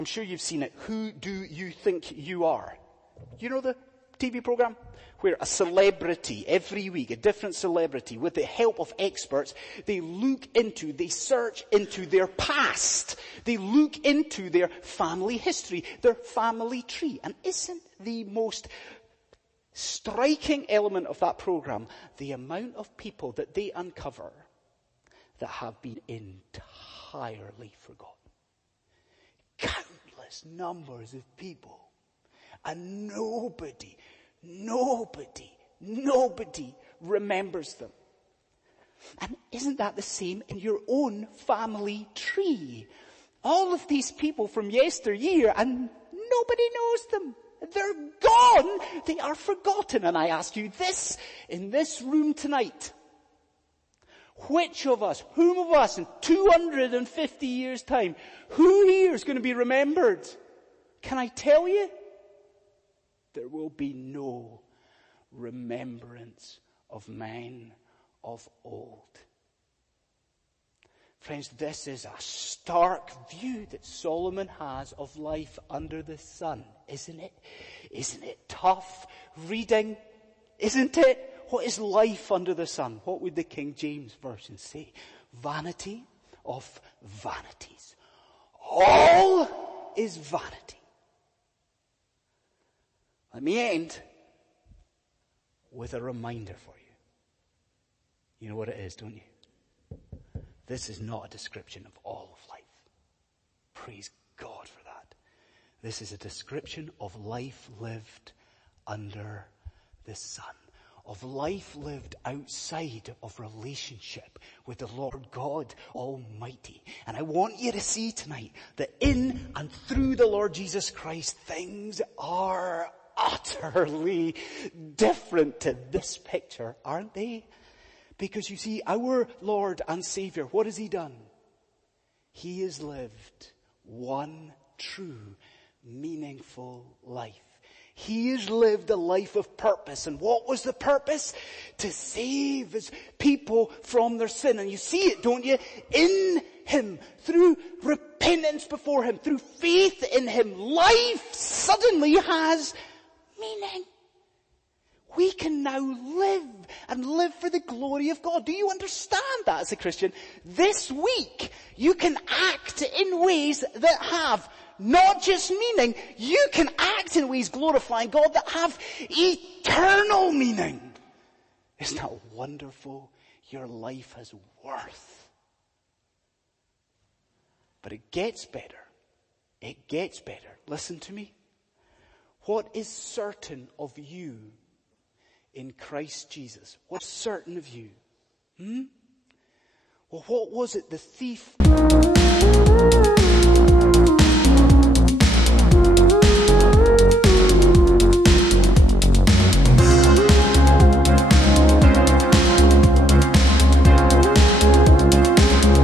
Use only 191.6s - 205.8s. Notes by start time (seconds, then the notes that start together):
191.65 A#1 D#4, kick, closed hi-hat
191.77 closed hi-hat
191.90 A#1, closed hi-hat
192.03 F4, closed hi-hat
192.16 A#1, kick, snare, closed hi-hat
192.28 closed hi-hat
192.41 A#1 G#4, closed hi-hat
192.54 closed hi-hat
192.66 A#1 A#4, kick, closed hi-hat
192.79 closed hi-hat
192.92 A#1, closed hi-hat
193.04 G#4, closed hi-hat
193.17 A#1 F4, kick, snare, closed hi-hat
193.30 closed hi-hat
193.43 A#1, closed hi-hat
193.56 closed hi-hat
193.68 A#1 F4, kick, closed hi-hat
193.81 closed hi-hat
193.93 A#1, closed hi-hat
194.07 D#4, closed hi-hat
194.19 A#1, kick, snare, closed hi-hat
194.32 closed hi-hat
194.44 A#1 C#4, closed hi-hat
194.57 closed hi-hat
194.70 A#1, kick, closed hi-hat
194.83 closed hi-hat
194.95 A#1 C4, closed hi-hat
195.08 closed hi-hat
195.20 A#1, kick, snare, closed hi-hat
195.34 closed hi-hat
195.46 A#1, closed hi-hat
195.59 closed hi-hat
195.71 F#1 F4, kick, closed hi-hat
195.84 closed hi-hat
195.97 F#1, closed hi-hat
196.10 G#4, closed hi-hat
196.22 F#1, kick, snare, closed hi-hat
196.35 closed hi-hat
196.47 F#1 G#4, closed hi-hat
196.60 closed hi-hat
196.73 F#1 A#4, kick, closed hi-hat
196.86 closed hi-hat
196.98 F#1, closed hi-hat
197.11 closed hi-hat
197.24 F#1 F#4, kick, snare, closed hi-hat
197.37 closed hi-hat
197.49 F#1 F4, closed hi-hat
197.62 closed hi-hat
197.75 F#1, kick, closed hi-hat
197.87 closed hi-hat
198.00 F#1, closed hi-hat
198.13 closed hi-hat
198.26 F#1, kick, snare, closed hi-hat
198.38 closed hi-hat
198.51 F#1, closed hi-hat
198.64 closed hi-hat
198.76 F#1, kick, closed hi-hat
198.89 closed hi-hat
199.02 F#1, closed hi-hat
199.15 closed hi-hat
199.27 F#2, kick, snare, closed hi-hat, high tom
199.40 closed hi-hat, high tom
199.53 F#1, closed hi-hat
199.66 closed hi-hat, mid tom
199.78 C#2 C#3 G#3 C4 C#4 F4 C5, kick, closed hi-hat, crash
199.91 closed hi-hat
200.04 C#2, closed hi-hat
200.16 C#3 G#3 C4 C#4 F4 G#4 C5, closed hi-hat
200.29 C#2, kick, snare, closed hi-hat
200.42 closed hi-hat
200.54 C#2 G#4, closed hi-hat
200.67 closed hi-hat
200.80 C#2 F4, kick, closed hi-hat
200.93 closed hi-hat
201.05 C#2 C#3 G#3 C4 C#4 F4 C5, closed hi-hat
201.18 closed hi-hat
201.31 C#2 D#4, kick, snare, closed hi-hat
201.44 closed hi-hat
201.56 C#2, closed hi-hat
201.69 closed hi-hat
201.82 C#2 C#3 G#3 C4 C#4 F4 C5, kick, closed hi-hat
201.95 closed hi-hat
202.07 C#2 F4, closed hi-hat
202.20 C#3 G#3 C4 C#4 F4 C5, closed hi-hat
202.32 C#2, kick, snare, closed hi-hat
202.45 closed hi-hat
202.58 C#2, closed hi-hat
202.71 closed hi-hat
202.83 C#2, kick, closed hi-hat
202.96 closed hi-hat
203.09 C#2 C#3 G#3 C4 C#4 F4 C5, closed hi-hat
203.22 closed hi-hat
203.34 C#2, kick, snare, closed hi-hat
203.47 closed hi-hat
203.60 C#2, closed hi-hat
203.72 closed hi-hat
203.85 C#2 C#3 G#3 C4 C#4 F4 C5, kick, closed hi-hat
203.98 closed hi-hat
204.10 C#2, closed hi-hat
204.23 C#3 G#3 C4 C#4 F4 G#4 C5, closed hi-hat
204.36 C#2, kick, snare, closed hi-hat
204.49 closed hi-hat
204.61 C#2 G#4, closed hi-hat
204.74 closed hi-hat
204.86 C#2 F4, kick, closed hi-hat
204.99 closed hi-hat
205.12 C#2 C#3 G#3 C4 C#4 F4 C5, closed hi-hat
205.25 closed hi-hat
205.37 C#2 G#4, kick, snare, closed hi-hat
205.50 closed hi-hat
205.63 C#2, closed hi-hat
205.75 closed hi-hat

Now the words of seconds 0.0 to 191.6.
sure you've seen it, Who Do You Think You Are? You know the TV program? Where a celebrity, every week, a different celebrity, with the help of experts, they look into, they search into their past. They look into their family history, their family tree. And isn't the most striking element of that program the amount of people that they uncover that have been entirely forgotten? Countless numbers of people and nobody, nobody, nobody remembers them. And isn't that the same in your own family tree? All of these people from yesteryear and nobody knows them. They're gone. They are forgotten. And I ask you this in this room tonight. Which of us, whom of us in 250 years time, who here is going to be remembered? Can I tell you? There will be no remembrance of men of old. Friends, this is a stark view that Solomon has of life under the sun, isn't it? Isn't it tough reading? Isn't it? What is life under the sun? What would the King James Version say? Vanity of vanities. All is vanity. Let me end with a reminder for you. You know what it is, don't you? This is not a description of all of life. Praise God for that. This is a description of life lived under the sun. Of life lived outside of relationship with the Lord God Almighty. And I want you to see tonight that in and through the Lord Jesus Christ, things are utterly different to this picture, aren't they? Because you see, our Lord and Savior, what has He done? He has lived one true, meaningful life. He has lived a life of purpose. And what was the purpose? To save his people from their sin. And you see it, don't you? In him, through repentance before him, through faith in him, life suddenly has meaning. We can now live and live for the glory of God. Do you understand that as a Christian? This week, you can act in ways that have not just meaning, you can act in ways glorifying God that have eternal meaning. Isn't that wonderful? Your life has worth. But it gets better. It gets better. Listen to me. What is certain of you in Christ Jesus? What's certain of you? Hmm? Well, what was it the thief